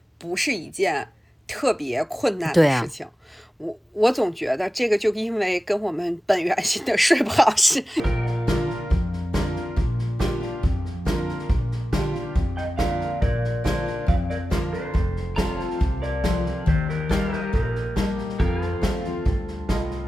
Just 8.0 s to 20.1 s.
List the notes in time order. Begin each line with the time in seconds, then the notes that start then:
Already playing: F4 A#4
8.04 A#1 A#2 A#4 D#5 G5, kick, snare
8.25 D5, snare
8.32 F5
8.47 D3 A#3 D4 F4 A#4, kick, snare, hi-hat pedal
8.68 D4 F4, snare
8.90 F2, kick, snare
9.13 snare
9.33 D3 A#3 D4 F4 A#4, kick, snare, hi-hat pedal
9.54 D4 F4, snare
9.76 A#1 A#2, kick, snare
9.99 snare
10.19 D3 A#3 D4 F4 G4, kick, snare, hi-hat pedal
10.40 D4 F4, snare
10.63 F2, kick, snare
10.85 snare
11.05 D3 A#3 D4 F4 A#4, kick, snare, hi-hat pedal
11.29 snare
11.39 snare
11.49 A#1 A#2, kick, snare
11.71 snare
11.92 D3 A#3 D4 F4 G4, kick, snare, hi-hat pedal
12.14 D4 F4, snare
12.35 F2, kick, snare
12.57 D#5 G5, snare
12.77 D3 A#3 D4 F4 A#4 D5 F5, kick, snare, hi-hat pedal
13.01 snare
13.22 A#1 A#2 A#4 D5, kick, snare
13.44 snare
13.64 D3 A#3 D4 F4 A#4 C5 D5, kick, snare, hi-hat pedal
13.86 D4 F4, snare
14.07 F2 D5 F5, kick, snare
14.30 A#4 D5, snare
14.50 D3 A#3 D4 F4 A#4 C5, kick, snare, hi-hat pedal
14.72 D4 F4 A4 C5, snare
14.94 F1 F2, kick, snare
15.16 snare
15.36 F3 A3 C4 F4 A4 D5 F5 A#5, kick, snare, hi-hat pedal
15.56 A5, snare
15.62 C5
15.70 snare
15.81 C2 C3, kick, snare
16.02 A#4 D5, snare
16.24 F3 A3 C4 F4 A4, kick, snare, hi-hat pedal
16.45 C4 F4, snare
16.66 D#2 D#3 G4 C5, kick, snare
16.89 G4 A#4, snare
17.09 G3 A#3 D#4 G4 A4 A#4 C5 F5, kick, snare, hi-hat pedal
17.32 G4 A#4, snare
17.37 A#4 D#5
17.53 A#1 A#2 G4 A#4, kick, snare
17.75 snare
17.96 G3 A#3 D#4 G4 A5, kick, snare, hi-hat pedal
18.18 snare
18.29 snare
18.39 F2 F4 G4 A4 A#4 F5, kick, snare
18.62 A4, snare
18.66 C5
18.81 D#2 F3 A3 C4 F4 A4 C5, kick, snare, hi-hat pedal
19.04 C4 F4, snare
19.25 D2 G2, kick, snare
19.48 snare
19.68 C2 A2 F4 A4 D#5, kick, snare, hi-hat pedal
19.91 snare